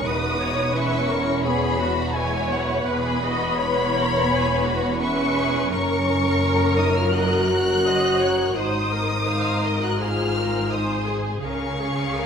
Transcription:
0.02 2.85 E1 medium
0.02 2.85 E2 medium
0.02 0.73 D#4 medium
0.02 0.73 F#4 medium
0.02 0.39 B4 medium
0.02 0.75 D#6 medium
0.39 0.74 B4 medium
0.39 0.74 C#5 medium
0.73 1.44 C#4 medium
0.73 1.45 E4 medium
0.73 1.09 B4 medium
0.73 1.11 E5 medium
0.73 1.45 C#6 medium
1.09 1.44 A#4 medium
1.09 2.15 C#5 medium
1.44 2.14 B3 medium
1.44 1.79 G#4 medium
1.44 1.80 G#4 medium
1.44 2.13 B5 medium
1.79 2.14 F#4 medium
1.79 2.15 F#4 medium
2.13 2.51 G#3 medium
2.13 2.89 E4 medium
2.13 3.58 B4 medium
2.13 2.87 C#5 medium
2.13 2.51 G#5 medium
2.51 2.89 F#3 medium
2.51 2.89 F#5 medium
2.86 5.66 E1 medium
2.86 5.66 E2 medium
2.86 4.94 B3 medium
2.86 3.24 G#4 medium
2.86 3.24 B4 medium
2.86 4.99 B5 loud
3.23 3.60 F#4 medium
3.23 3.59 D#5 medium
3.58 3.94 B4 medium
3.58 4.99 C#5 medium
3.95 4.30 A#4 medium
4.30 4.64 G#4 medium
4.30 4.98 B4 medium
4.65 5.00 F#4 medium
4.98 5.70 C#4 medium
4.98 5.35 E4 medium
4.98 5.69 B4 medium
4.98 5.71 E5 medium
4.98 5.69 C#6 medium
5.35 5.71 G#4 medium
5.70 8.55 F#1 medium
5.70 8.56 F#2 medium
5.70 6.76 C#4 medium
5.70 7.84 A#4 medium
5.70 6.05 A#4 medium
5.70 7.11 C#5 medium
5.70 6.76 C#6 medium
6.06 7.11 A#4 medium
6.77 6.95 D#4 medium
6.77 6.96 D#6 medium
6.96 7.13 F4 medium
6.96 7.14 F6 medium
7.11 8.54 F#4 medium
7.11 7.49 D#5 medium
7.11 8.55 F#6 loud
7.15 7.84 A#4 medium
7.51 7.84 C#5 medium
7.85 8.21 C5 medium
7.85 8.57 C#5 medium
7.85 8.20 D#5 medium
8.20 8.56 A#4 medium
8.20 8.56 C#5 medium
8.54 11.40 G#1 medium
8.54 11.41 G#2 medium
8.54 9.81 D#4 medium
8.54 8.91 C5 medium
8.54 9.27 C5 medium
8.54 9.82 D#6 medium
8.92 9.27 A#4 medium
9.27 10.00 A#4 medium
9.27 9.63 C5 medium
9.27 9.63 F5 medium
9.64 10.00 A#4 medium
9.64 10.00 D#5 medium
9.80 9.99 F#4 medium
9.80 10.01 F#6 medium
9.98 10.72 F4 medium
9.98 10.36 G#4 medium
9.98 10.72 G#4 soft
9.98 10.71 C5 medium
9.98 10.71 F6 medium
10.36 10.72 A#4 medium
10.70 11.07 D#4 medium
10.70 11.43 G#4 medium
10.70 11.43 C5 medium
10.70 11.08 C5 medium
10.70 11.09 D#6 medium
11.07 11.44 G#4 medium
11.44 12.26 C#2 medium
11.44 12.26 C#3 medium
11.44 12.26 C#4 medium
11.44 12.26 G#4 medium
11.44 11.80 A#4 medium
11.44 12.26 F5 medium
11.44 12.26 C#6 medium
11.80 12.16 G#4 soft
12.15 12.26 A#4 medium

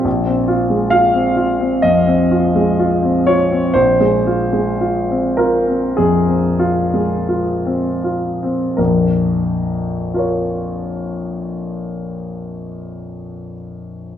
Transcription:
0.05 1.78 A#1 soft
0.26 0.61 C4 soft
0.48 0.82 F4 soft
0.70 1.05 G#3 soft
0.90 1.27 F4 soft
0.90 1.82 F5 medium
1.14 1.50 C4 soft
1.37 1.73 F4 soft
1.59 1.97 C4 soft
1.82 2.21 F2 soft
1.82 3.27 D#5 medium
2.07 2.45 C4 soft
2.31 2.70 F4 soft
2.55 2.94 G#3 soft
2.79 3.17 F4 soft
3.03 3.41 C4 soft
3.27 3.66 F4 soft
3.27 3.75 C#5 medium
3.51 3.90 C4 soft
3.74 5.93 A#1 soft
3.74 5.37 C5 medium
4.00 4.43 G#3 soft
4.27 4.70 F4 soft
4.53 4.98 G#3 soft
4.81 5.26 F4 soft
5.10 5.56 C4 soft
5.37 5.85 F4 soft
5.37 5.96 A#4 soft
5.68 6.15 C4 soft
5.97 6.47 F2 soft
5.97 6.59 G#4 soft
6.28 6.80 C4 soft
6.59 7.27 F4 soft
6.94 7.50 G#3 soft
7.29 7.88 F4 soft
7.65 8.27 C4 soft
8.04 8.64 F4 soft
8.43 8.78 C4 soft
8.77 12.16 A#1 soft
8.77 12.15 F2 soft
8.77 10.15 A#4 soft
10.14 13.51 F4 soft
10.14 13.54 A#4 soft
10.19 13.56 C#5 soft

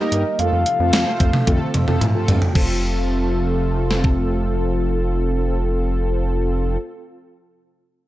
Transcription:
0.00 0.37 D#3 medium
0.00 0.37 G3 medium
0.00 0.23 A#3 medium
0.00 0.37 A#3 medium
0.00 0.23 D#4 medium
0.00 0.23 G4 medium
0.00 0.37 G4 medium
0.00 0.23 A#4 loud
0.00 0.37 A#4 medium
0.00 0.41 D#5 loud
0.12 0.24 G2 medium
0.12 closed hi-hat medium
0.39 0.51 F2 loud
0.39 2.53 C3 medium
0.39 2.53 F3 medium
0.39 0.64 A3 medium
0.39 2.53 A3 medium
0.39 0.64 C4 medium
0.39 2.53 F4 medium
0.39 0.64 F4 medium
0.39 0.64 A4 medium
0.39 2.53 A4 medium
0.39 2.01 F5 loud
0.39 closed hi-hat medium
0.53 0.64 F2 medium
0.66 closed hi-hat medium
0.79 0.91 F2 loud
0.79 0.96 A3 medium
0.79 0.96 C4 medium
0.79 0.96 F4 medium
0.79 0.96 A4 medium
0.93 1.05 F2 loud
0.93 snare loud
0.93 closed hi-hat medium
1.07 1.31 A3 medium
1.07 1.31 C4 medium
1.07 1.31 F4 medium
1.07 1.31 C5 loud
1.20 1.32 F2 loud
1.20 kick medium
1.20 closed hi-hat medium
1.33 mid tom loud
1.47 1.59 F2 loud
1.47 1.72 A3 medium
1.47 1.72 C4 medium
1.47 1.72 F4 medium
1.47 1.72 A4 loud
1.47 kick medium
1.47 closed hi-hat medium
1.47 high tom medium
1.74 1.86 F2 loud
1.74 closed hi-hat medium
1.74 mid tom medium
1.87 2.00 F2 medium
1.87 2.04 A3 medium
1.87 2.04 C4 medium
1.87 2.04 F4 medium
1.87 2.04 A4 loud
1.87 mid tom medium
2.01 2.13 A2 medium
2.01 closed hi-hat medium
2.01 mid tom medium
2.15 2.39 A3 medium
2.15 2.39 C4 medium
2.15 2.39 F4 medium
2.15 2.39 A4 loud
2.28 2.40 G2 medium
2.28 closed hi-hat medium
2.28 floor tom loud
2.42 floor tom loud
2.55 6.77 F1 loud
2.55 6.77 C3 medium
2.55 6.77 F3 medium
2.55 6.77 A3 medium
2.55 6.77 C4 medium
2.55 6.77 F4 medium
2.55 6.77 A4 medium
2.55 6.77 A4 loud
2.55 kick loud
2.55 crash medium
3.91 snare medium
4.04 kick medium

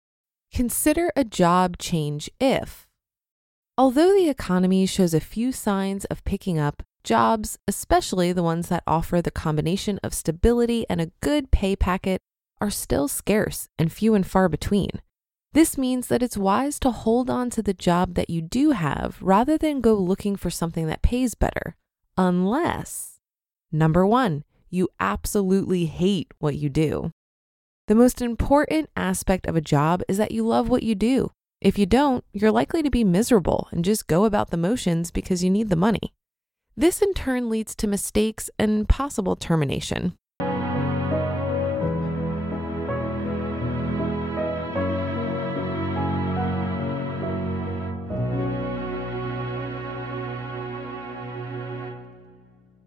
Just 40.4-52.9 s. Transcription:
40.40 41.78 F#2 soft
40.40 41.84 F#2 soft
40.40 40.61 C#3 soft
40.40 40.64 C#3 soft
40.40 40.87 B3 soft
40.40 41.47 B3 soft
40.40 41.77 B3 soft
40.40 41.77 C#4 soft
40.40 41.11 D#4 soft
40.40 40.75 C#5 soft
40.40 41.34 C#5 soft
40.40 41.11 D#5 medium
40.40 40.74 G#5 soft
40.40 41.84 A#5 soft
40.65 41.85 C#3 soft
40.75 41.32 C#3 soft
40.75 41.08 C#5 soft
40.88 42.28 B3 soft
41.11 41.43 D#4 soft
41.11 41.58 D#4 soft
41.11 41.43 C#5 soft
41.11 41.78 D#5 medium
41.36 41.85 C#5 soft
41.47 41.82 B3 soft
41.59 41.85 D#4 soft
41.81 43.20 E2 soft
41.81 44.72 E2 soft
41.81 43.24 E2 soft
41.81 44.72 G#3 soft
41.81 47.83 E4 soft
41.81 42.83 B4 medium
42.06 43.48 B2 soft
42.17 42.73 B3 soft
42.30 43.73 B3 soft
42.52 42.84 E4 soft
42.52 43.00 E4 soft
42.52 42.84 G#4 soft
42.77 44.24 G#4 soft
42.88 43.46 B2 soft
42.88 44.33 C#5 medium
43.01 43.98 E4 soft
43.24 44.79 E2 soft
43.24 43.84 B3 soft
43.49 44.79 B2 soft
43.61 44.21 B2 soft
43.74 44.79 B3 soft
43.99 44.33 E4 soft
43.99 44.49 E4 soft
43.99 44.34 G#4 soft
44.25 44.79 G#4 soft
44.37 44.76 B3 soft
44.37 44.73 D#5 medium
44.51 45.54 E4 soft
44.76 46.33 F#2 soft
44.76 47.83 F#2 medium
44.76 46.36 F#2 soft
44.76 47.83 A#3 soft
44.76 45.92 C#5 medium
45.03 46.64 C#3 soft
45.16 45.80 A#3 soft
45.29 46.92 A#3 soft
45.56 46.08 E4 soft
45.56 45.92 E4 soft
45.56 45.92 F#4 soft
45.82 47.50 F#4 soft
45.96 46.63 C#3 soft
45.96 46.34 G#5 medium
46.09 47.21 E4 soft
46.36 48.14 F#2 soft
46.36 47.05 A#3 soft
46.36 47.18 F#5 soft
46.65 48.14 C#3 soft
46.79 47.49 C#3 soft
46.93 48.14 A#3 soft
47.22 47.62 E4 soft
47.22 47.80 E4 soft
47.22 47.63 F#4 soft
47.22 47.64 E5 soft
47.52 48.31 F#4 soft
47.66 48.11 A#3 soft
47.81 48.14 E4 soft
48.10 51.86 B1 soft
48.10 52.01 B2 soft
48.10 51.86 B2 soft
48.10 51.86 C#4 soft
48.10 51.85 F#4 soft
48.10 51.86 D#5 soft
48.18 51.93 B2 soft
48.18 51.93 B3 soft
48.24 52.00 B3 soft
48.24 52.00 C#4 soft
48.32 52.07 C#4 soft
48.32 52.07 F#4 soft
48.38 52.14 F#4 soft
48.38 52.14 C#5 soft
48.46 52.21 C#5 soft

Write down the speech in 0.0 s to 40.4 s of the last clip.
Consider a job change if, although the economy shows a few signs of picking up, jobs, especially the ones that offer the combination of stability and a good pay packet, are still scarce and few and far between. This means that it's wise to hold on to the job that you do have rather than go looking for something that pays better unless, number one, you absolutely hate what you do. The most important aspect of a job is that you love what you do. If you don't, you're likely to be miserable and just go about the motions because you need the money. This in turn leads to mistakes and possible termination.